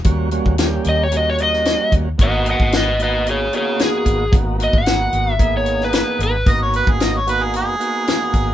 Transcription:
0.04 D#2 G3 A#3 C#4 F#4, kick, closed hi-hat
0.31 G3 A#3 C#4 F#4, closed hi-hat
0.45 D#2, kick
0.58 G3 A#3 C#4 G4, snare, closed hi-hat
0.84 D#2, closed hi-hat
0.89 D#5
1.04 C#5
1.11 G3 A#3 C#4 F#4, closed hi-hat
1.17 D#5
1.30 C#5
1.38 closed hi-hat
1.43 D#5
1.53 snare
1.65 snare, closed hi-hat
1.92 D#2, kick, closed hi-hat
2.18 G#1 A#3 B3 D#4 F#4, kick, closed hi-hat
2.23 D#5 F#5
2.46 closed hi-hat
2.50 D#5 F#5
2.59 G#1, kick
2.72 B4, snare, closed hi-hat
2.77 D#5
2.99 A#3 B3 D#4 F#4, closed hi-hat
3.03 B4 D#5
3.27 G#4, closed hi-hat
3.31 C#5
3.52 A#3 B3 D#4 F#4, closed hi-hat
3.56 G#4 C#5
3.79 G#4, snare, closed hi-hat
4.06 G#1, kick, closed hi-hat
4.31 G#1 A#3 B3 D#4 F#4, kick, closed hi-hat
4.58 A#3 B3 D#4 F#4, closed hi-hat
4.64 D#5
4.73 G#1, kick
4.78 F#5
4.86 A#3 B3 D#4 F#4, snare, closed hi-hat
5.13 G#1, closed hi-hat
5.33 E5
5.38 A#3 B3 D#4 G#4, kick, closed hi-hat
5.57 C#5
5.66 closed hi-hat
5.81 B4, snare
5.93 B4, snare, closed hi-hat
6.19 G#1, closed hi-hat
6.24 B4
6.46 G#1 A#3 B3 D#4 F#4 D#5, kick, closed hi-hat
6.62 C#5
6.73 B4, closed hi-hat
6.87 G#1 G#4, kick
7.00 D#5, snare, closed hi-hat
7.17 C#5
7.27 A#3 B3 D#4 F#4 B4, closed hi-hat
7.43 G#4
7.54 G#4, closed hi-hat
7.79 A#3 B3 D#4 F#4, closed hi-hat
8.07 snare, closed hi-hat
8.34 G#1, kick, closed hi-hat

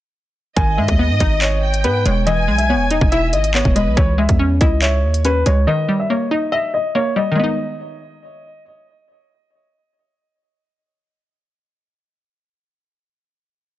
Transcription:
0.56 G#1 D#3 D#5 G#5, kick, closed hi-hat
0.77 G#2 G#3 E5
0.88 D#2, kick, closed hi-hat
0.99 B3
1.10 G#2
1.20 G#1 D#4 D#5, kick, closed hi-hat
1.41 C#5 D#5, clap, closed hi-hat
1.63 G5
1.74 closed hi-hat
1.84 G#2 B3 B4, closed hi-hat
2.06 E1 G#3 C#5, closed hi-hat
2.26 E3 D#5 G#5, closed hi-hat
2.48 B1 G#3
2.58 E5, closed hi-hat
2.69 B3 C#5
2.75 E1
2.91 D#4 D#5, closed hi-hat
3.01 E1, kick
3.12 E4 E5, closed hi-hat
3.33 G#1 D#5, closed hi-hat
3.44 closed hi-hat
3.54 B3 C#5, clap
3.65 E1, kick
3.75 G#3 B4 D#5, closed hi-hat
3.86 B1
3.97 C#2 E3 C#5, kick, closed hi-hat
4.18 G#3 E5
4.29 E2, kick, closed hi-hat
4.39 C#4
4.61 C#2 E4 D#5, kick, closed hi-hat
4.82 C#5 E5, clap, closed hi-hat
5.03 D#2
5.14 closed hi-hat
5.25 C#4 B4, closed hi-hat
5.46 C#2 G#3 C#5, closed hi-hat
5.67 D#3 D#5
5.88 G3
6.00 E5
6.10 A#3 C#5
6.31 D#4 D#5
6.52 D#5 E5
6.74 D#5
6.95 A#3 C#5
7.16 G3 D#5
7.32 D#3 G#3
7.37 B3 D#5
7.44 D#4

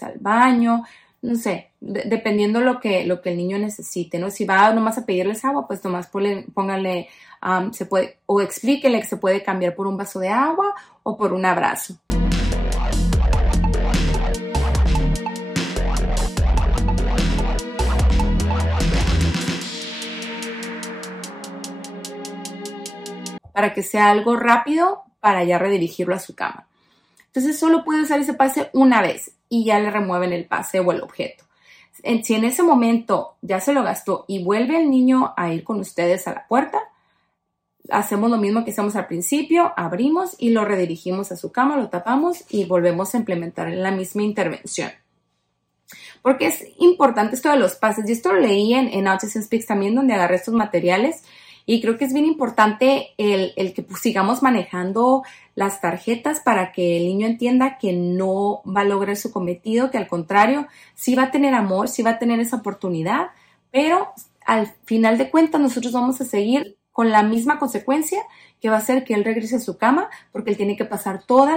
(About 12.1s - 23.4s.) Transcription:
Already playing: G#3 B3 F4 B4
12.11 F1, closed hi-hat
12.32 snare, closed hi-hat
12.52 F1, closed hi-hat
12.72 closed hi-hat
12.92 F1, open hi-hat
13.13 D#1 F#3 A#3 D#4 A#4, kick, closed hi-hat
13.33 kick, closed hi-hat, low woodblock
13.53 F1, closed hi-hat
13.64 low woodblock
13.74 F1, closed hi-hat
13.94 D#1, snare, closed hi-hat
14.14 D#1, closed hi-hat, low woodblock
14.34 closed hi-hat
14.55 C#2, open hi-hat, low woodblock
14.75 kick, closed hi-hat
14.86 D#1, snare
14.95 closed hi-hat, low woodblock
15.16 closed hi-hat
15.26 low woodblock
15.36 closed hi-hat
15.56 snare, closed hi-hat
15.76 F1, closed hi-hat
15.97 closed hi-hat
16.07 D#1
16.17 open hi-hat
16.37 E1 G#3 B3 E4 B4, kick, closed hi-hat
16.57 kick, closed hi-hat, low woodblock
16.78 F#1, closed hi-hat
16.88 low woodblock
16.98 F#1, closed hi-hat
17.18 E1, snare, closed hi-hat
17.38 E1, closed hi-hat, low woodblock
17.59 closed hi-hat
17.79 B1, open hi-hat, low woodblock
17.99 kick, closed hi-hat
18.10 E1, snare
18.20 closed hi-hat, low woodblock
18.40 E2, closed hi-hat
18.51 low woodblock
18.60 closed hi-hat
18.80 E1, snare, closed hi-hat
18.91 G#1, snare
19.01 kick, closed hi-hat
19.07 E2, snare
19.21 snare, closed hi-hat
19.34 snare
19.41 open hi-hat
19.48 snare
19.61 F#3 A#3 D#4 A#4, closed hi-hat, crash, downlifter
19.82 closed hi-hat
20.02 closed hi-hat
20.22 closed hi-hat
20.42 closed hi-hat
20.63 closed hi-hat
20.83 closed hi-hat
21.03 closed hi-hat
21.23 G#3 C#4 G#4, closed hi-hat
21.44 closed hi-hat
21.64 closed hi-hat
21.84 closed hi-hat
22.05 closed hi-hat
22.25 closed hi-hat
22.45 closed hi-hat
22.65 closed hi-hat
22.86 B3 D#4, closed hi-hat
23.06 closed hi-hat
23.26 closed hi-hat

